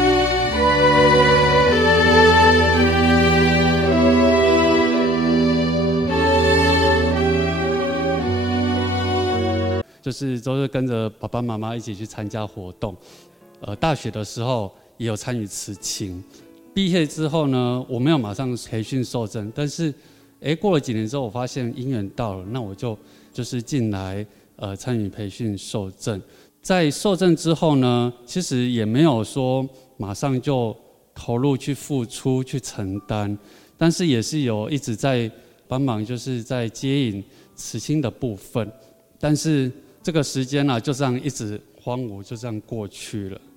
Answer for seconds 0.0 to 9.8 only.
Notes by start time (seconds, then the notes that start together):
Already playing: B1 D4 F#4 D5 F#5
0.54 D2 D4 F#4 B4 B5
1.14 C#4
1.70 E2 B3 G4 A4 A5
2.78 B3 G4 G5
3.87 B3 E4 G4 C#5 E5
4.43 B4
4.99 D5
6.10 E2 C#4 G4 A4 C#5 A5
7.16 C#4 G4 E5 G5
7.69 C#5
8.20 F#2 B3 D4 F#4 D5 F#5
8.76 B4
9.33 F#2 A#3 E4 C#5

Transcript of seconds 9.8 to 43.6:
就是都是跟着爸爸妈妈一起去参加活动。呃，大学的时候也有参与慈青。毕业之后呢，我没有马上培训受证，但是，哎，过了几年之后，我发现因缘到了，那我就就是进来呃参与培训受证。在受证之后呢，其实也没有说马上就。投入去付出去承担，但是也是有一直在帮忙，就是在接引慈心的部分。但是这个时间呢、啊，就这样一直荒芜，就这样过去了。